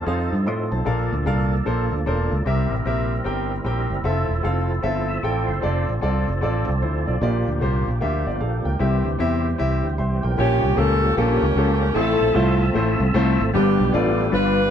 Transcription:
Already playing: A5
0.06 F2 F3 C4 D#4 G#4 A4 C5 F5
0.11 A4
0.32 G2
0.47 A2 D#5 C6
0.72 B1 C5 A5
0.85 A#1 A#2 F3 A#3 D4 A4 A#4 F5
1.12 D2
1.26 C2 D4 A4 A#4 F5
1.65 A#1 D4 A4 A#4 C5
1.91 D2
2.06 E1 D4 A4 A#4 C5
2.32 C#2
2.44 C2 C3 G3 C4 D4 G4 A#4 E5
2.50 E4
2.70 A1
2.85 A#1 C4 G4 A#4 E5
3.24 G1 C4 G4 A#4 G5
3.65 A#1 C4 G4 A#4 G5
3.90 F#1
4.04 F1 F3 C4 E4 F4 A4 E5
4.29 E1
4.43 F1 C4 F4 A4 F5
4.83 G1 C4 F4 A4 E5
5.08 E5
5.23 A1 C4 F4 A4 D5 G5
5.47 F#1 C5
5.61 F1 F3 C4 D4 F4 A4 D5
5.88 A1
6.01 C2 C4 F4 A4 D5
6.28 F1
6.41 A1 C4 F4 A4 D5
6.68 C2
6.82 D2 E4 C5
7.07 B1 F4 D5
7.20 A#1 A#2 F3 A#3 D4 F4 G4 D5
7.47 D2
7.61 C2 A#3 F4 G4 C5
7.88 A#1
8.01 D2 A#3 F4 G4 E5
8.26 G1 F4 D5
8.40 A#1 A4 F5
8.65 C#2 A#4 G5
8.79 C2 C3 D3 G3 C4 E4 G4 E5
8.86 E3
9.04 D2
9.19 E2 C4 E4 G4 E5
9.58 C2 C4 E4 G4 E5
9.84 D2
9.98 C2 E5 C6
10.23 B1 A#4 G5
10.37 A#1 A#2 F3 G3 A#3 C#4 F4 G4 C#5
10.64 C2
10.76 C#2 A#3 C#4 F4 G4 A4 A#4
11.17 A#1 A#3 C#4 F4 G4 A4 A#4
11.42 C#2
11.56 C#2 A#3 C#4 F4 G4 A4
11.80 A#4
11.94 A1 A2 F3 A3 C4 E4 F4 G4 A4 C5 E5
12.01 A4
12.21 A#1
12.34 C2 A3 C4 E4 F4 C5
12.74 A1 A3 C4 E4 F4 C5
13.00 C2
13.14 C2 A3 C4 E4 F4 C5
13.40 G#1
13.54 G1 G2 F3 G3 B3 D4 F4 G4 B4
13.80 B1
13.93 A1 G3 B3 D4 F4 A4 D5
14.32 G1 G3 B3 D4 F4 B4

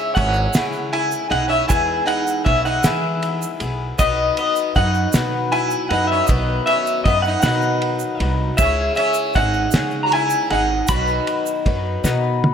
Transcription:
Already playing: C#3 G#3 C#4 E4 G#4 E5
0.15 G#1 G#3 C#4 E4 G#4 F#5, kick, ride, shaker
0.33 shaker
0.53 C#3 G#3 C#4 E4 G#4, snare, ride, shaker
0.73 shaker
0.93 E4 G#5, ride
1.11 shaker
1.30 B1 C#4 D#4 E4 G#4 F#5, ride
1.48 C#4 E5
1.68 E2 E3 G#3 B3 E4 G#4 G#5, kick, ride, shaker
2.06 D#4 F#5, ride
2.27 shaker
2.44 B1 G#3 B3 C#4 E4 G#4 E5, kick, ride, shaker
2.65 D#4 F#5, shaker
2.83 E3 G#3 B3 E4 G#4 E5, snare, ride, shaker
3.22 ride, shaker
3.42 shaker
3.60 B1 B3 E4 G#4, ride, shaker
3.98 B1 B2 D#3 F#3 B3 D#4 B4 D#5, kick, ride, shaker
4.37 B3 D#5, ride, shaker
4.56 shaker
4.75 F#2 F#3 B3 D#4 B4 F#5, kick, ride, shaker
4.94 shaker
5.13 B2 F#3 B3 B4, snare, ride, shaker
5.52 E4 G#5, ride
5.71 shaker
5.89 F#2 F#3 B3 D#4 B4 F#5, ride
6.07 E5
6.12 C#4
6.26 B1 B2 D#3 F#3 B3 D#5, kick, ride, shaker
6.31 B3 B4
6.66 C#4 E5, ride, shaker
6.87 shaker
7.04 F#2 F#3 B3 D#4 B4 D#5, kick, ride, shaker
7.22 F#5, shaker
7.27 D#4
7.42 B2 D#3 F#3 B3 D#4 B4 F#5, snare, ride, shaker
7.61 shaker
7.82 ride
7.99 shaker
8.20 C2 F#3 B3 D#4 B4, ride
8.57 C#2 C#3 G#3 C#4 E4 G#4 E5, kick, ride, shaker
8.62 C#4
8.95 C#4 E5, ride, shaker
9.14 shaker
9.33 G#1 G#3 C#4 D#4 F#5, kick, ride, shaker
9.38 G#4
9.53 shaker
9.71 C#3 G#3 C#4 G#4, snare, ride, shaker
9.75 C#3
9.91 shaker
10.03 F#4 A#5
10.12 E4 G#5, ride
10.30 shaker
10.50 G#1 C#4 D#4 G#4 F#5, ride
10.87 B1 B2 D#3 F#3 B3 D#4 F#4 B4 B5, kick, ride, shaker
11.07 shaker
11.27 ride, shaker
11.46 shaker
11.65 F#2 F#3 B3 D#4 B4, kick, ride
12.04 B2 D#3 F#3 B3 D#4 B4, snare, shaker
12.44 high tom

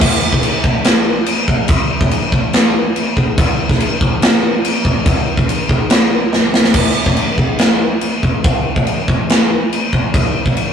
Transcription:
0.01 kick, crash
0.33 kick
0.43 crash
0.64 kick
0.84 snare, crash
1.26 crash
1.48 kick
1.68 kick, crash
2.01 kick
2.11 crash
2.32 kick
2.53 snare, crash
2.96 crash
3.17 kick
3.38 kick, crash
3.69 kick, snare
3.80 crash
4.01 kick
4.22 snare, crash
4.65 crash
4.85 kick
5.06 kick, crash
5.37 kick
5.49 crash
5.69 kick
5.90 snare, crash
6.33 snare
6.54 snare
6.64 snare
6.74 kick, crash
7.06 kick, snare
7.17 crash
7.38 kick
7.59 snare, crash
8.01 crash
8.23 kick
8.44 kick, crash
8.76 kick
8.87 crash
9.08 kick
9.30 snare, crash
9.73 crash
9.93 kick
10.14 kick, crash
10.46 kick
10.57 crash

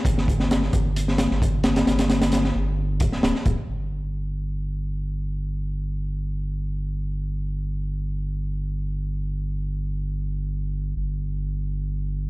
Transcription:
0.05 G1, kick, closed hi-hat
0.18 snare
0.28 kick, closed hi-hat
0.40 snare
0.51 snare, closed hi-hat
0.63 snare
0.73 G1, kick, closed hi-hat
0.96 closed hi-hat
1.08 snare
1.18 snare, closed hi-hat
1.31 G1, snare
1.42 kick, closed hi-hat
1.64 snare, closed hi-hat
1.76 snare, closed hi-hat
1.87 G1, snare, closed hi-hat
1.99 snare, closed hi-hat
2.10 snare, closed hi-hat
2.22 snare, closed hi-hat
2.32 snare, closed hi-hat
2.45 snare
2.55 G1
3.00 kick, closed hi-hat
3.12 D1, snare
3.23 D1, snare, closed hi-hat
3.35 snare
3.46 D1, kick, closed hi-hat
3.69 G1
10.96 G1

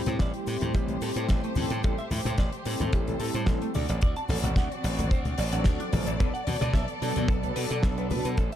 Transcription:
Already playing: G3 A3 C4 E4 G4 C5
0.06 A2 C5, cross-stick, closed hi-hat, high conga, cabasa
0.19 A1 D5, kick, snare, closed hi-hat, cabasa
0.34 closed hi-hat
0.47 A2, open hi-hat, cabasa
0.61 A2, closed hi-hat, low conga, cabasa
0.74 A1 G4, kick, closed hi-hat, cabasa
0.88 closed hi-hat, high conga, cabasa
1.01 A2 A4, open hi-hat, cabasa
1.15 A2 G3 C4 E4 A4 C5, closed hi-hat, cabasa
1.28 A1, kick, snare, closed hi-hat, cabasa
1.44 A3, closed hi-hat
1.55 A2 G3 C4 E4 A4, open hi-hat, high conga, low conga, cabasa
1.70 A2 A4, closed hi-hat, cabasa
1.83 A1 G3 C4 E4 A4, kick, closed hi-hat, cabasa
1.98 E5, closed hi-hat
2.11 A2 E4, open hi-hat, low conga, cabasa
2.25 A2 C5, cross-stick, closed hi-hat, high conga, cabasa
2.38 A1 D5, kick, snare, closed hi-hat, cabasa
2.52 closed hi-hat
2.64 A2 G3 C4 E4 A4, open hi-hat, cabasa
2.80 A2, closed hi-hat, low conga, cabasa
2.93 A1 G4, kick, closed hi-hat, cabasa
3.06 G3 C4 E4 A4, closed hi-hat, high conga, cabasa
3.20 A2 A4, open hi-hat, cabasa
3.34 A2 C5, closed hi-hat, cabasa
3.46 A1, kick, snare, closed hi-hat, cabasa
3.62 A3, closed hi-hat
3.74 D2 C4 F#4 D5, open hi-hat, high conga, cabasa
3.89 A1 D5, closed hi-hat, cabasa
4.01 D2 D5, kick, closed hi-hat, cabasa
4.16 A5, closed hi-hat
4.29 A1 A4, open hi-hat, low conga, cabasa
4.43 A1 F#5, cross-stick, closed hi-hat, high conga, cabasa
4.56 D2 F#5, kick, snare, closed hi-hat, cabasa
4.72 closed hi-hat
4.84 A1, open hi-hat, cabasa
4.98 A1, closed hi-hat, low conga, cabasa
5.11 C5, kick, closed hi-hat, cabasa
5.25 closed hi-hat, high conga, cabasa
5.38 A1 D5, open hi-hat, cabasa
5.52 A1 F#3 C4 D4 A4 F#5, closed hi-hat, cabasa
5.64 D2, kick, snare, closed hi-hat, cabasa
5.80 D4, closed hi-hat
5.92 A1 F#3 C4 D4 A4 D5, open hi-hat, high conga, low conga, cabasa
6.07 A1 D5, closed hi-hat, cabasa
6.19 B1 F#3 B3 D4 A4 B4, kick, closed hi-hat, cabasa
6.34 F#5, closed hi-hat
6.47 B2 F#4, open hi-hat, low conga, cabasa
6.61 B2 D5, cross-stick, closed hi-hat, high conga, cabasa
6.73 B1 E5, kick, snare, closed hi-hat, cabasa
6.88 closed hi-hat, cabasa
7.01 B2 F#3 B3 D4 A4, open hi-hat, cabasa
7.16 B2, closed hi-hat, low conga, cabasa
7.28 B1 A4, kick, closed hi-hat, cabasa
7.42 F#3 B3 D4 A4, closed hi-hat, high conga, cabasa
7.56 B2 B4, open hi-hat, cabasa
7.70 B2 D5, closed hi-hat, cabasa
7.83 B1, kick, snare, closed hi-hat, cabasa
7.98 B3, closed hi-hat
8.10 B2 B4, open hi-hat, high conga, cabasa
8.25 B2 B4, closed hi-hat, cabasa
8.37 A1 A3 G4 A4 C5, kick, closed hi-hat, high bongo, cabasa
8.52 E5, closed hi-hat

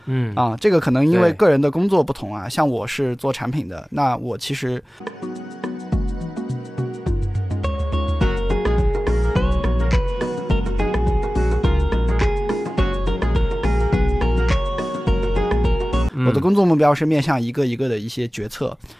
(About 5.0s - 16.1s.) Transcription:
Already playing: F#5
5.07 cross-stick, shaker
5.22 F#3 B3 D#4 F#4, shaker
5.36 shaker
5.51 shaker
5.64 F#3 B3 D#4 F#4, cross-stick, shaker
5.80 shaker
5.92 G#3 A#3 C#4 F#4, kick, high tom, shaker
6.08 shaker
6.21 high tom, shaker
6.36 G#3 A#3 C#4 F#4, shaker
6.50 mid tom, shaker
6.65 shaker
6.78 G#3 A#3 C#4 F#4, mid tom, shaker
6.94 shaker
7.06 G#3 C#4 D#4 F4, kick, mid tom, shaker
7.22 mid tom, shaker
7.35 mid tom, shaker
7.51 G#3 C#4 D#4 F4, mid tom, shaker
7.64 C#5, floor tom, shaker
7.79 floor tom, shaker
7.92 G#3 C#4 D#4 F4 C#5, floor tom, shaker
8.08 floor tom, shaker
8.21 F#1 F#3 G#3 A#3 C#4 F#4 A#4, kick, low conga, shaker
8.37 shaker
8.50 D#4 F#4 G#4, high bongo, low bongo, low conga, shaker
8.65 A#1 G#3 A#3 C#4 F4 F#4 G#4, cross-stick, shaker
8.78 kick, high bongo, shaker
8.94 F#4 A#4, shaker
9.07 A#1 G#3 A#3 C#4 F#4 A#4 C#5, cross-stick, open hi-hat, low bongo, shaker
9.23 A#3 A#4, shaker
9.35 B1 F#3 B3 D#4 F#4 B4 C#5, kick, low conga, shaker
9.51 shaker
9.64 A#1 F#3 B3 D#4 F#4 A#4 C#5, cross-stick, shaker
9.80 A#3 A#4, low bongo, shaker
9.93 B4, kick, clap, high bongo, shaker
10.08 shaker
10.21 F#3 B3 D#4 F#4 B4 D#5, cross-stick, open hi-hat, shaker
10.37 low bongo, shaker
10.49 F#1 G#3 A#3 C#4 F#4 A#4, kick, low conga, shaker
10.65 F#4 A#4, shaker
10.78 G#3 D#4 F#4 G#4, high bongo, low bongo, low conga, shaker
10.94 A#1 G#3 A#3 C#4 F#4, cross-stick, shaker
11.07 kick, high bongo, shaker
11.22 F#4 A#4, shaker
11.35 A#1 F#3 G#3 A#3 C#4 F#4, open hi-hat, low bongo, shaker
11.51 F#4 A#4, shaker
11.64 C#2 F3 G#3 C#4 D#4 F4 G#4 A#4 C#5, kick, low conga, shaker
11.80 shaker
11.92 A#1 G#3 C#4 D#4 F4 B4 D#5, cross-stick, shaker
12.08 G#3 G#4 A#4 C#5, low bongo, shaker
12.21 G#4 C#5, kick, cross-stick, clap, high bongo, shaker
12.37 shaker
12.49 G#3 C#4 D#4 F4 F#4 A#4, cross-stick, open hi-hat, shaker
12.65 F4 G#4, low bongo, shaker
12.78 F#1 F#3 G#3 A#3 C#4 F#4 C#5, kick, low conga, shaker
12.94 shaker
13.07 D#4 F#4 A#4, high bongo, low bongo, low conga, shaker
13.22 A#1 G#3 A#3 C#4 F4 F#4 G#4, cross-stick, shaker
13.35 A#4, kick, high bongo, shaker
13.51 F#4 A#4, shaker
13.64 A#1 G#3 A#3 C#4 F#4 G#4 A#4 C#5, cross-stick, open hi-hat, low bongo, shaker
13.79 A#3 A#4, shaker
13.92 B1 F#3 B3 D#4 F#4 G#4 B4, kick, low conga, shaker
14.09 shaker
14.21 A#1 F#3 B3 D#4 F#4 A#4 C#5, cross-stick, shaker
14.37 A#3 A#4, low bongo, shaker
14.50 C#5, kick, clap, high bongo, shaker
14.65 shaker
14.78 F#3 B3 D#4 F#4 B4 D#5, cross-stick, open hi-hat, shaker
14.94 low bongo, shaker
15.07 F#1 C#3 G#3 A#3 C#4 F#4 A#4, kick, low conga, shaker
15.22 F#4 A#4, shaker
15.35 G#3 D#4 F#4 G#4, high bongo, low bongo, low conga, shaker
15.51 A#1 G#3 A#3 C#4 F#4, cross-stick, shaker
15.64 A#4, kick, high bongo, shaker
15.80 F#4 A#4, shaker
15.92 A#1 F#3 G#3 A#3 C#4 F#4 C#5, open hi-hat, low bongo, shaker

